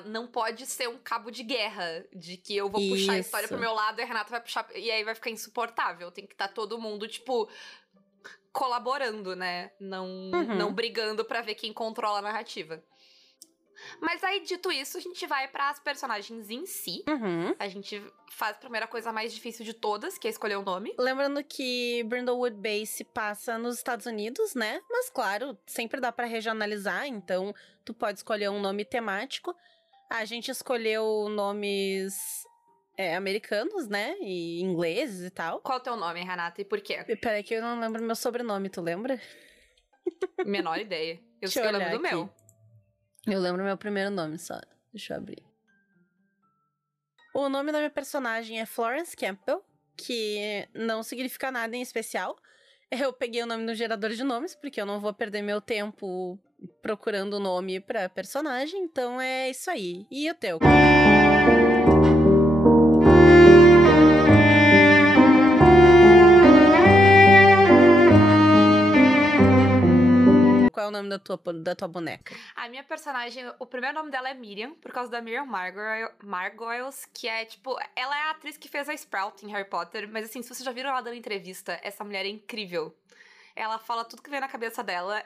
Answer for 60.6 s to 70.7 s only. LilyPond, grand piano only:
\new Staff \with { instrumentName = "Grand piano" } { \clef bass \time 6/8 \key aes \lydian \tempo 4. = 48 d,8 aes8 <bes f'>8 ees,8 g8 <bes ees'>8 | ees,8 g8 <bes ees'>8 aes,8 g8 <c' ees'>8 | d,8 aes8 <c' d'>8 g,8 g8 <b d'>8 | aes,8 aes8 c'8 g,8 f8 <g d'>8 | }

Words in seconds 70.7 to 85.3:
Qual é o nome da tua, da tua boneca? A minha personagem, o primeiro nome dela é Miriam, por causa da Miriam Margoyles, que é tipo, ela é a atriz que fez a Sprout em Harry Potter, mas assim, se vocês já viram ela dando entrevista, essa mulher é incrível. Ela fala tudo que vem na cabeça dela.